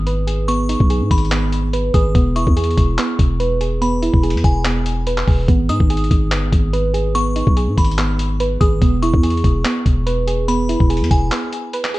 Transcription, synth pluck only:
Already playing: B3 D#4 G#4
0.07 B4
0.27 G#4
0.48 B3
0.69 D#4
0.90 G#4
1.32 B3
1.73 B4
1.94 G#4
2.15 B3
2.36 E4
2.57 G#4
2.99 B3
3.40 B4
3.61 G#4
3.81 B3
4.02 E4
4.23 G#4
4.65 B3
5.07 B4
5.28 G#4
5.48 B3
5.69 D#4
5.90 G#4
6.32 B3
6.73 B4
6.94 G#4
7.15 B3
7.36 D#4
7.57 G#4
7.98 B3
8.40 B4
8.61 G#4
8.82 B3
9.03 E4
9.23 G#4
9.65 B3
10.06 B4
10.27 G#4
10.48 B3
10.69 E4
10.90 G#4
11.32 B3
11.74 B4
11.94 G#4

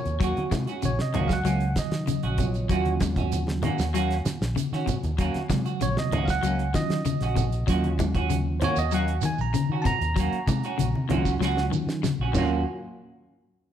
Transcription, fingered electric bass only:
0.06 D#2
0.38 muted fingered electric bass stroke
0.51 C3
0.84 A#1
0.98 C3
1.14 C#2
1.45 C#2
1.91 D#3
2.08 muted fingered electric bass stroke
2.23 A#1
2.69 D#2
3.79 D#2
4.26 muted fingered electric bass stroke
4.41 A#1
4.72 D#3
5.03 D#2
5.34 muted fingered electric bass stroke
5.50 C3
5.81 A#1
5.96 C3
6.11 C#2
6.43 C#2
6.90 D#3
7.07 muted fingered electric bass stroke
7.21 A#1
7.68 D#2
8.77 D#2
9.23 muted fingered electric bass stroke
9.38 A#1
9.69 D#3
10.01 D#2
10.47 C3
10.79 A#1
10.94 C3
11.10 C#2
11.41 C#2
11.87 D#3
12.03 muted fingered electric bass stroke
12.19 A#1
12.35 D#2

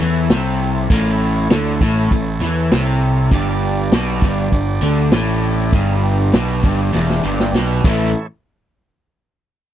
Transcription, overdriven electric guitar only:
0.00 E3
0.31 C3
0.91 A2
1.51 D3
1.82 A2
2.13 A2
2.42 E3
2.73 C3
3.32 G2
3.93 B2
4.23 G2
4.53 G2
4.82 D3
5.13 A2
5.74 G2
6.34 B2
6.64 G2
6.93 E2
7.24 G2
7.55 B2
7.85 A2 E3 A3

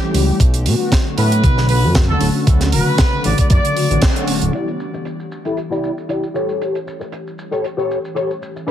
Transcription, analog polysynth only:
0.02 E3 G3 A3 C#4 G4
0.65 D3 F#3 A3 B3 F#4
1.83 D3 F#3 A3 B3 F#4
2.08 D3 F#3 A3 C#4 F#4
2.72 C#3 D3 F#3 A3 F#4
3.90 D3 F#3 A3 C#4 F#4
4.16 D3 F#3 A3 C#4 F#4
4.53 E3 G3 B3 D4 G4
6.34 E3 G3 A3 C#4 G4
8.67 D3

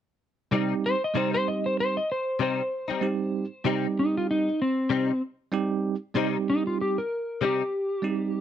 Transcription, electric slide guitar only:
0.86 C5
1.04 D#5
1.17 C5
1.34 C5
1.48 D#5
1.66 C5
1.80 C5
1.97 D#5
2.12 C5
2.43 C5
3.99 D#4
4.17 F4
4.31 D#4
4.62 C4
6.50 D#4
6.67 F4
6.81 G4
6.98 A#4
7.45 G4

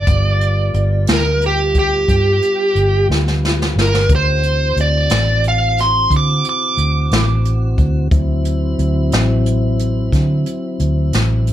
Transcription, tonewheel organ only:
0.09 G3 B3 F4
4.10 C#4 F4 G4
4.43 E3 C4 F#4
8.11 F#3 C4 E4

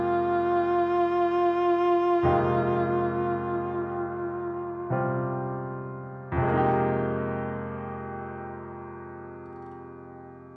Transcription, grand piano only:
Already playing: F2 C3 G#3 A#3 D#4 G4
2.23 F2 C3 G#3 A#3 D#4 G4
4.90 C3 G3 C4 F4
6.32 F2
6.37 C3
6.42 G#3
6.47 A#3
6.52 D#4
6.57 G4

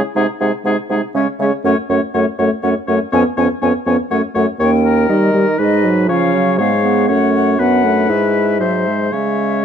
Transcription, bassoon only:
0.16 C3
0.41 C3
0.65 C3
0.90 C3
1.15 C#3
1.39 C#3
1.64 F#2
1.89 F#2
2.14 F#2
2.39 F#2
2.63 F#2
2.88 F#2
3.13 F2
3.37 F2
3.62 F2
3.86 F2
4.11 F#2
4.35 F#2
4.60 D#2
5.09 D#3
5.59 G#2
6.09 C#3
6.58 G#2
7.09 F#2
7.59 F#2
8.09 G#2
8.60 G#2
9.12 C#3

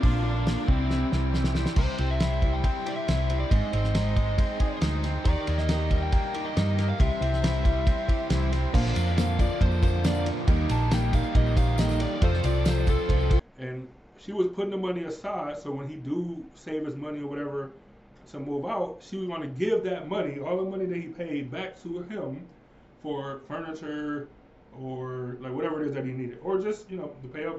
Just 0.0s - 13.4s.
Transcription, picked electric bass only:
0.04 A#1
0.68 C2
1.13 C2
1.77 C2
1.99 C2
3.09 C2
3.51 G#1
3.73 G#1
4.82 D2
5.25 D#2
5.48 D#2
6.57 G2
7.00 C2
7.21 C2
8.30 C2
8.74 A#1
8.96 F2
9.61 F2
10.48 D#2
10.70 A#1
11.35 A#1
12.22 F2
12.44 C2
13.09 C2

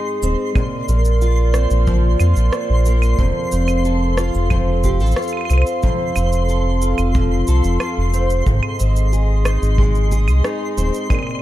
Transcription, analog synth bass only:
0.22 D#1
0.88 A#1
1.71 A#1
2.20 F2
2.36 A#1
2.70 A#1
3.19 F1
3.52 F1
4.35 F1
5.01 A1
5.50 C2
6.16 F1
6.99 F1
7.48 C2
7.64 F1
7.98 F1
8.47 G#1
8.80 G#1
9.62 G#1
10.28 C2
10.77 D#1

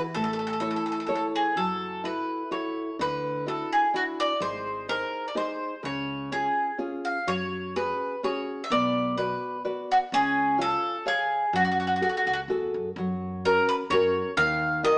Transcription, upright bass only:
0.16 A1
1.56 F#1
2.99 D2
4.40 G#1
5.83 C#2
7.27 F#2
8.70 B1
10.12 C#2
11.53 F#2
12.26 C#2
12.48 E2
12.74 F#2
12.96 F#2
13.90 F#2
14.37 D#2

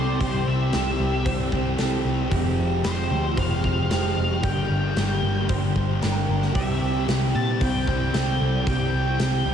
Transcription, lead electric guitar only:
Already playing: C5
0.21 C5
0.48 E5
2.85 C5
3.39 F5
3.91 F5
4.44 G5
6.56 E5
7.35 A5
7.62 G5
8.68 G5

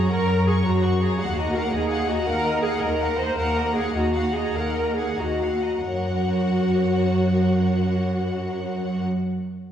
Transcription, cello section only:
0.11 F#2
0.65 F#2
1.19 D#2
1.72 D#2
2.26 D#2
2.81 D#2
3.37 D#2
3.94 D#2
4.54 D#2
5.17 D#2
5.84 F#2

